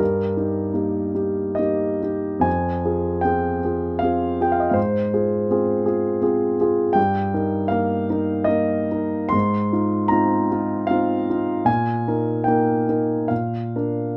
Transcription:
0.00 0.33 G2 soft
0.00 1.58 A#4 medium
0.37 0.70 D#4 soft
0.37 0.71 G4 soft
0.73 1.11 A#3 soft
0.73 1.11 D#4 soft
0.73 1.11 G4 soft
1.15 1.55 D#4 soft
1.15 1.55 G4 soft
1.55 1.99 A#3 soft
1.55 2.44 D#5 medium
1.59 1.99 D#4 soft
1.59 1.99 G4 soft
2.03 2.42 D#4 soft
2.03 2.42 G4 soft
2.40 2.81 F2 soft
2.40 3.23 G#5 medium
2.85 3.21 F4 soft
2.85 3.21 G#4 soft
3.21 3.60 C4 soft
3.21 3.60 F4 soft
3.21 4.01 G5 medium
3.26 3.61 G#4 soft
3.65 3.99 F4 soft
3.65 3.99 G#4 soft
3.99 4.36 C4 soft
3.99 4.41 F5 medium
4.03 4.37 F4 soft
4.03 4.37 G#4 soft
4.40 4.73 F4 soft
4.40 4.74 G#4 soft
4.40 4.51 G5 medium
4.52 4.60 F5 medium
4.60 4.68 D#5 soft
4.70 5.09 G#2 soft
4.70 4.77 F5 soft
4.74 6.21 C5 medium
5.13 5.46 F4 soft
5.13 5.46 G#4 soft
5.51 5.83 C4 soft
5.51 5.83 F4 soft
5.51 5.83 G#4 soft
5.86 6.19 F4 soft
5.86 6.19 G#4 soft
6.22 6.55 C4 soft
6.22 6.56 F4 soft
6.22 6.56 G#4 soft
6.61 6.94 F4 soft
6.61 6.94 G#4 soft
6.93 7.32 G2 soft
6.93 7.70 G5 medium
7.34 7.68 D#4 soft
7.34 7.68 A#4 soft
7.68 8.06 A#3 soft
7.68 8.06 D#4 soft
7.68 8.06 A#4 soft
7.68 8.48 F5 medium
8.10 8.46 D#4 soft
8.10 8.46 A#4 soft
8.44 8.87 A#3 soft
8.44 8.87 D#4 soft
8.44 8.87 A#4 soft
8.44 9.31 D#5 medium
8.91 9.30 D#4 soft
8.91 9.30 A#4 soft
9.29 9.71 G#2 medium
9.29 10.09 C6 medium
9.72 10.07 D#4 soft
9.72 10.07 F4 soft
10.08 10.46 C4 soft
10.08 10.46 D#4 soft
10.08 10.47 F4 soft
10.08 10.87 A#5 medium
10.52 10.86 D#4 soft
10.52 10.86 F4 soft
10.87 11.25 C4 soft
10.87 11.25 F4 soft
10.87 11.66 F5 medium
10.91 11.25 D#4 soft
11.30 11.65 D#4 soft
11.30 11.65 F4 soft
11.65 12.04 A#2 medium
11.65 12.46 G#5 medium
12.08 12.43 D#4 soft
12.08 12.43 A#4 soft
12.44 12.84 A#3 soft
12.44 12.84 D#4 soft
12.44 12.84 A#4 soft
12.44 13.29 G5 medium
12.89 13.27 D#4 soft
12.89 13.27 A#4 soft
13.28 13.74 A#2 soft
13.28 14.17 F5 medium
13.76 14.17 D4 soft
13.76 14.17 A#4 soft

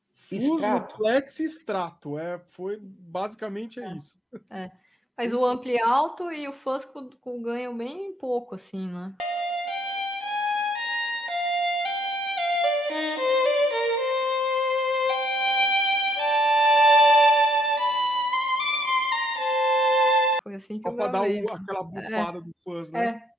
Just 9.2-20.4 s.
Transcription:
9.20 9.70 F5 medium
9.69 10.23 G5 medium
10.23 10.76 G#5 medium
10.78 11.30 A#5 medium
11.30 11.84 F5 medium
11.86 12.39 G5 medium
12.38 12.65 F5 medium
12.64 12.92 D5 medium
12.92 13.18 D#4 medium
13.19 13.46 C5 medium
13.45 13.73 D5 medium
13.73 13.99 A#4 medium
14.00 15.08 C5 medium
15.10 16.19 G5 medium
16.19 17.76 D5 medium
16.19 17.80 A5 loud
17.80 18.32 B5 medium
18.33 18.60 C6 medium
18.60 18.86 D6 medium
18.87 19.13 C6 medium
19.12 19.39 A#5 medium
19.39 20.39 C5 medium
19.39 20.39 A5 medium

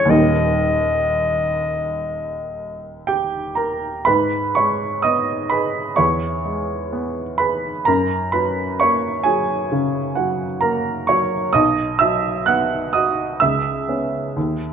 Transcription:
0.00 0.12 E2 medium
0.00 0.12 E3 medium
0.00 0.12 G#3 medium
0.00 0.13 C#4 medium
0.00 0.12 C#5 loud
0.05 4.01 D#2 medium
0.05 4.02 G3 soft
0.05 4.02 A#3 soft
0.05 4.03 D#4 soft
0.09 4.03 D#1 medium
0.09 3.09 D#5 medium
3.07 3.54 G4 medium
3.07 3.57 G5 medium
3.55 4.03 A#4 medium
3.55 4.06 A#5 medium
4.05 5.94 G#2 medium
4.05 4.53 B4 medium
4.05 4.55 B5 medium
4.55 5.33 G#3 soft
4.55 5.01 C#5 medium
4.55 5.04 C#6 medium
5.02 5.79 B3 soft
5.02 5.48 D#5 medium
5.02 5.50 D#6 medium
5.50 5.98 G#4 soft
5.50 5.94 B4 soft
5.50 5.97 B5 medium
5.96 7.83 E2 medium
5.96 7.36 C#5 medium
5.96 7.39 C#6 medium
6.45 7.21 G#3 soft
6.93 7.69 B3 soft
7.38 7.87 G#4 soft
7.38 7.83 B4 medium
7.38 7.86 B5 medium
7.85 9.68 F#2 medium
7.85 8.30 A#4 medium
7.85 8.32 A#5 medium
8.32 9.08 F#3 soft
8.32 8.76 B4 medium
8.32 8.79 B5 medium
8.80 9.54 A#3 soft
8.80 9.23 C#5 medium
8.80 9.26 C#6 medium
9.24 9.99 F#3 soft
9.24 10.13 G#4 medium
9.24 10.16 G#5 medium
9.72 10.45 C#3 soft
10.15 10.90 F#3 soft
10.15 10.59 F#4 soft
10.15 10.62 F#5 medium
10.61 11.36 A#3 soft
10.61 11.05 A#4 medium
10.61 11.08 A#5 medium
11.07 11.55 F#3 soft
11.07 11.51 C#5 medium
11.07 11.54 C#6 medium
11.53 13.37 B1 medium
11.53 11.96 D#5 medium
11.53 11.99 D#6 medium
11.99 12.75 F#3 soft
11.99 12.43 E5 medium
11.99 12.45 E6 medium
12.46 13.23 B3 soft
12.46 12.91 F#5 medium
12.46 12.93 F#6 medium
12.93 13.42 F#4 soft
12.93 13.38 D#5 medium
12.93 13.40 D#6 medium
13.40 14.34 C#2 soft
13.40 14.72 E5 medium
13.40 14.72 E6 medium
13.89 14.32 B3 soft
13.89 14.33 C#4 soft
14.36 14.72 D#2 soft

